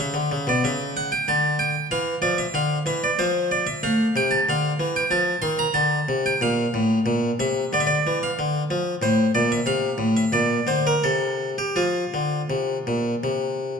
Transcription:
0.00 C#3 E5
0.14 D3
0.32 C#3
0.47 B2 D5
0.64 C#3 E5
0.97 F#5
1.12 G5
1.28 D3 A5
1.59 G5
1.91 E3 F5
2.22 F3 D5
2.38 E5
2.54 D3 F5
2.86 E3 E5
3.04 D5
3.19 F3 C5
3.51 D5
3.67 E5
3.83 A3 F5
4.16 C3 G5
4.31 A5
4.49 D3 F5
4.80 E3
4.96 G5
5.11 F3 A5
5.42 D#3 C6
5.59 A#5
5.74 D3 A5
6.09 C3
6.26 G5
6.41 A#2 F5
6.74 A2
7.06 A#2
7.40 C3 E5
7.73 D3 D5
7.80 E5
7.87 D5
8.07 E3
8.23 F5
8.39 D3
8.71 F3
9.02 A2 C5
9.35 A#2 D5
9.52 E5
9.66 C3 F5
9.98 A2
10.17 E5
10.33 A#2 D5
10.67 D3 C5
10.87 A#4
11.04 C3 A4
11.58 G4
11.76 F3 F4
12.14 D3
12.50 C3
12.87 A#2
13.24 C3

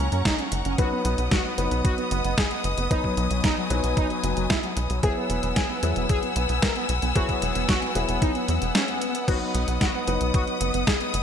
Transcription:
Already playing: F#3 A#3 C#4 G#4 A#4 F#5 A#5 C#6
0.12 F#2 C#4, closed hi-hat
0.25 D#4, kick, snare, closed hi-hat
0.39 C#4, closed hi-hat
0.52 F#1, closed hi-hat
0.65 F#1 C#4, closed hi-hat
0.78 F#3 B3 D#4 F#4 B4 D#5 D#6, kick, closed hi-hat
0.92 B3
1.05 B1 B3, closed hi-hat
1.18 B1 B3, closed hi-hat
1.31 F#4, kick, snare, closed hi-hat
1.45 B3
1.58 F#1 F#3 B3 D#4 B4, closed hi-hat
1.71 B1 B3, closed hi-hat
1.85 F#4, kick, closed hi-hat
1.98 B3, closed hi-hat
2.11 F#1 B3, closed hi-hat
2.24 F#1 B3, closed hi-hat
2.38 G#4, kick, snare, closed hi-hat
2.51 B3, closed hi-hat
2.64 F#1, closed hi-hat
2.78 F#1 B3, closed hi-hat
2.91 F#3 B3 D#4 B4 G#5, kick, closed hi-hat
3.04 F#3, kick
3.17 B1 F#3, closed hi-hat
3.31 B1 F#3, closed hi-hat
3.44 D#4, kick, snare, closed hi-hat
3.57 F#3
3.70 B1 F#3 B3 D#4 B4, closed hi-hat
3.84 B1 F#3, closed hi-hat
3.97 D#4, kick, closed hi-hat
4.10 F#3, closed hi-hat
4.24 F#1 F#3, closed hi-hat
4.37 F#1 F#3, closed hi-hat
4.50 E4, kick, snare, closed hi-hat
4.63 F#3, closed hi-hat
4.77 B1, closed hi-hat
4.90 B1 F#3, closed hi-hat
5.03 F#3 B3 E4 G#4 B4 F#5 G#5 E6, kick, closed hi-hat
5.17 B3
5.30 E1 B3, closed hi-hat
5.43 E1 B3, closed hi-hat
5.56 G#4, kick, snare, closed hi-hat
5.70 B3
5.83 E2 F#3 B3 E4 G#4, closed hi-hat
5.96 E1 B3, closed hi-hat
6.09 G#4, kick, closed hi-hat
6.23 B3, closed hi-hat
6.36 B1 B3, closed hi-hat
6.49 B1 B3, closed hi-hat
6.62 A#4, kick, snare, closed hi-hat
6.76 B3, closed hi-hat
6.89 B1, closed hi-hat
7.02 B1 B3, closed hi-hat
7.15 F#3 B3 E4 F#4 G#4, kick, closed hi-hat
7.29 B3, kick, closed hi-hat
7.42 E1 B3, closed hi-hat
7.55 E1 B3, closed hi-hat
7.69 F#4, kick, snare, closed hi-hat
7.82 B3, closed hi-hat
7.95 E1 F#3 B3 E4 G#4, closed hi-hat
8.09 E1 B3, closed hi-hat
8.22 D#4, kick, closed hi-hat, swell
8.35 B3, closed hi-hat
8.48 E2 B3, closed hi-hat
8.62 E1 B3, closed hi-hat
8.75 C#4, snare, closed hi-hat
8.88 B3, closed hi-hat
9.02 closed hi-hat
9.15 B3, closed hi-hat
9.28 F#3 B3 D#4 F#4 B4 D#5 D#6, kick, closed hi-hat, crash
9.41 B3
9.54 B1 B3, closed hi-hat
9.68 B1 B3, closed hi-hat
9.81 F#4, kick, snare, closed hi-hat
9.94 B3
10.07 F#1 F#3 B3 D#4 B4, closed hi-hat
10.21 B1 B3, closed hi-hat
10.34 F#4, kick, closed hi-hat
10.47 B3, closed hi-hat
10.61 F#1 B3, closed hi-hat
10.74 F#1 B3, closed hi-hat
10.87 G#4, kick, snare, closed hi-hat
11.00 B3, closed hi-hat
11.14 F#1, closed hi-hat

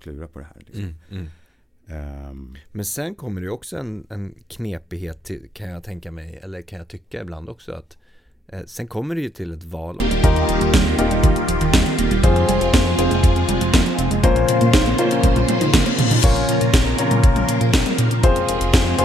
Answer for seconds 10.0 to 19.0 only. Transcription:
Already playing: D#3 G3 A#3 D#4 F4 G4 A#4
10.11 D#1 G3, closed hi-hat
10.24 D#2 D#3 D#4 F4 G4 A#4, kick, closed hi-hat
10.36 D#2, closed hi-hat
10.49 D#1 F3, closed hi-hat
10.61 D#1 D#3, closed hi-hat
10.74 D#2 G3, kick, snare, closed hi-hat
10.86 D#3
10.99 D#1 A#3 D#4 F4 G4 A#4, closed hi-hat
11.11 D#1 G3, closed hi-hat
11.23 D#2 D#3, kick, closed hi-hat
11.36 D#2, closed hi-hat
11.48 D#1 F3, closed hi-hat
11.61 D#1 D#3, closed hi-hat
11.73 D#2 G3, kick, snare, closed hi-hat
11.86 D#3, closed hi-hat
11.99 D#1 A#3, closed hi-hat
12.11 D#1 G3, closed hi-hat
12.23 F2 C3 F3 G#3 C4 F4 G#4 C5, kick, closed hi-hat
12.36 F2, closed hi-hat
12.49 F1 G3, closed hi-hat
12.61 F1 F3, closed hi-hat
12.73 F2 A#3, kick, snare, closed hi-hat
12.86 F3
12.98 F1 C4 F4 G#4 C5, closed hi-hat
13.11 F1 G#3, closed hi-hat
13.23 F2 F3, kick, closed hi-hat
13.36 F2, closed hi-hat
13.49 F1 G3, closed hi-hat
13.61 F1 F3, closed hi-hat
13.73 F2 A#3, kick, snare, closed hi-hat
13.86 F3, closed hi-hat
13.98 F1 C4, closed hi-hat
14.11 F1 G#3, closed hi-hat
14.23 A#1 C#3 F3 A#3 C#4 F4 A#4 C5, kick, closed hi-hat
14.36 A#2, closed hi-hat
14.49 A#2 C4, closed hi-hat
14.61 A#2 A#3, closed hi-hat
14.73 A#1 D#4, kick, snare, closed hi-hat
14.86 A#3, closed hi-hat
14.98 A#2 C#4 F4 A#4 C5, closed hi-hat
15.11 A#2 C#4, closed hi-hat
15.23 A#1 A#3, kick, closed hi-hat, high tom, reverse cymbal
15.36 A#2, closed hi-hat, high tom
15.49 A#2 C4, closed hi-hat, high tom
15.61 A#2 D#4, closed hi-hat, mid tom
15.74 A#1 A#3, kick, snare, closed hi-hat, mid tom
15.86 A#3, closed hi-hat
15.99 A#2 F3, closed hi-hat, mid tom
16.11 A#2 D#4, closed hi-hat, mid tom
16.24 A#1 C#3 F3 A#3 C#4 F4 A#4 C#5, kick, closed hi-hat, crash
16.36 closed hi-hat
16.49 A#2, closed hi-hat
16.61 A#2, closed hi-hat
16.74 A#1, kick, snare, closed hi-hat
16.98 A#2 C#4 F4 A#4 C#5, closed hi-hat
17.11 A#2, closed hi-hat, high tom
17.24 A#1, kick, closed hi-hat
17.36 closed hi-hat, high tom
17.49 A#2, closed hi-hat
17.61 A#2, closed hi-hat
17.74 A#1, kick, snare, closed hi-hat
17.86 closed hi-hat, high tom
17.98 A#2, closed hi-hat
18.11 A#2, closed hi-hat
18.23 F2 C3 G#3 C4 F4 G#4 C5, kick, closed hi-hat
18.36 closed hi-hat
18.48 F1, closed hi-hat
18.61 F1, closed hi-hat
18.73 F2, kick, snare, closed hi-hat
18.99 F1 C4 F4 G#4 C5, closed hi-hat

